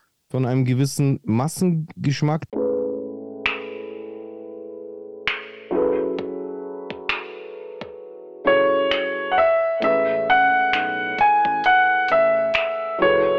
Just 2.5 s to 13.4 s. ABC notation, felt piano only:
X:1
M:4/4
L:1/8
Q:"Swing 16ths" 1/4=66
K:A
V:1 name="Felt piano"
[A,,G,CB]6- [A,,G,CB] [F,CEGAB]- | [F,CEGAB]4- [F,CEGAB] [F,CEGAc]2 z | [A,,G,CB]6- [A,,G,CB] [F,EGAB] |]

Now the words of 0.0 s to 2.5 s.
von einem gewissen Massengeschmack